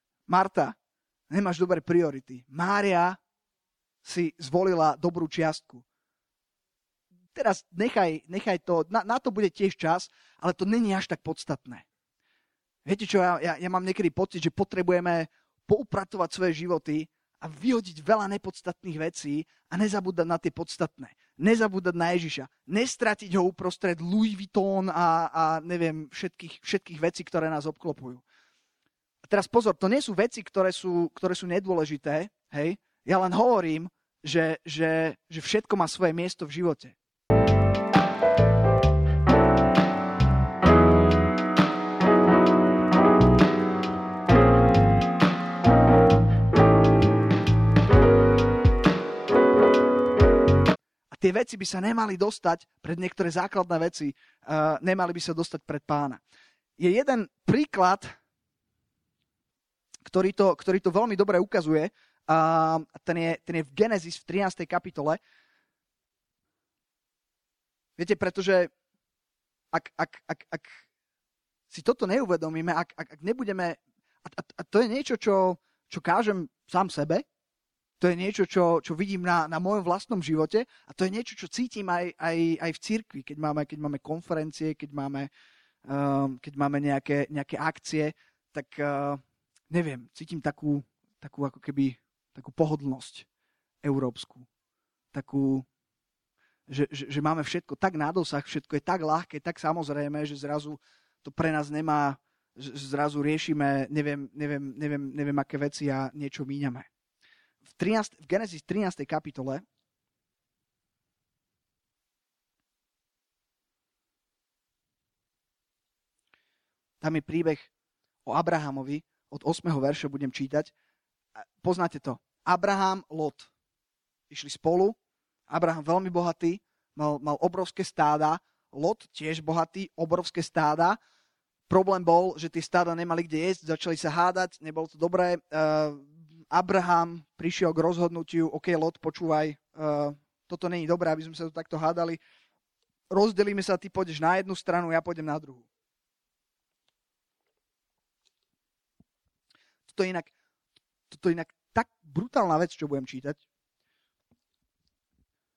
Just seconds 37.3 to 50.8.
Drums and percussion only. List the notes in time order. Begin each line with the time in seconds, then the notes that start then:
37.47 closed hi-hat
37.75 closed hi-hat
37.93 snare, clap, closed hi-hat
38.37 closed hi-hat
38.83 closed hi-hat
39.29 closed hi-hat
39.57 closed hi-hat
39.75 snare, clap, closed hi-hat
40.20 closed hi-hat
40.66 closed hi-hat
41.11 closed hi-hat
41.38 closed hi-hat
41.57 snare, clap, closed hi-hat
42.01 closed hi-hat
42.47 closed hi-hat
42.93 closed hi-hat
43.21 closed hi-hat
43.39 snare, clap, closed hi-hat
43.83 closed hi-hat
44.29 closed hi-hat
44.74 closed hi-hat
45.01 closed hi-hat
45.20 snare, clap, closed hi-hat
45.64 closed hi-hat
46.10 closed hi-hat
46.56 closed hi-hat
46.84 closed hi-hat
47.02 closed hi-hat
47.31 snare
47.47 closed hi-hat
47.76 snare
47.93 kick, closed hi-hat
48.38 closed hi-hat
48.65 kick, closed hi-hat
48.84 snare, clap, closed hi-hat
49.28 closed hi-hat
49.74 closed hi-hat
50.20 kick, closed hi-hat
50.48 closed hi-hat
50.66 snare, clap, closed hi-hat